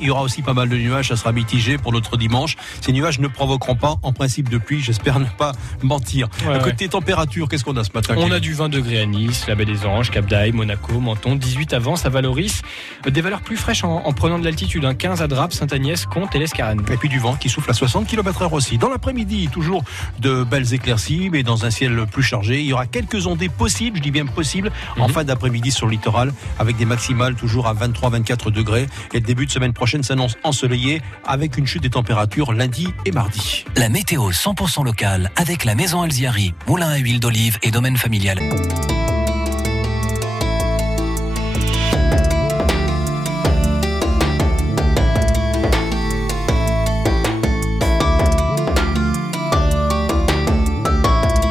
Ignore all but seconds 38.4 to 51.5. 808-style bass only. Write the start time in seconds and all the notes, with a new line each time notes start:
38.51 F2
38.80 C#2
38.89 A1
39.08 C#2
40.41 A1
40.60 A1
41.55 A1
41.93 D2
42.12 D2
42.41 D3
42.60 D2
43.45 D2
44.02 D2
44.40 D2
44.69 A2
44.78 D2
44.97 A1
45.16 C#2
45.64 A1
46.02 G1
46.48 A1
47.06 A1
47.43 A1
47.81 A1
48.00 D2
48.19 D2
48.48 D3
48.67 D2
49.52 D2
50.09 D2
50.47 D2
50.76 A2
50.85 D2
51.04 A1
51.23 C#2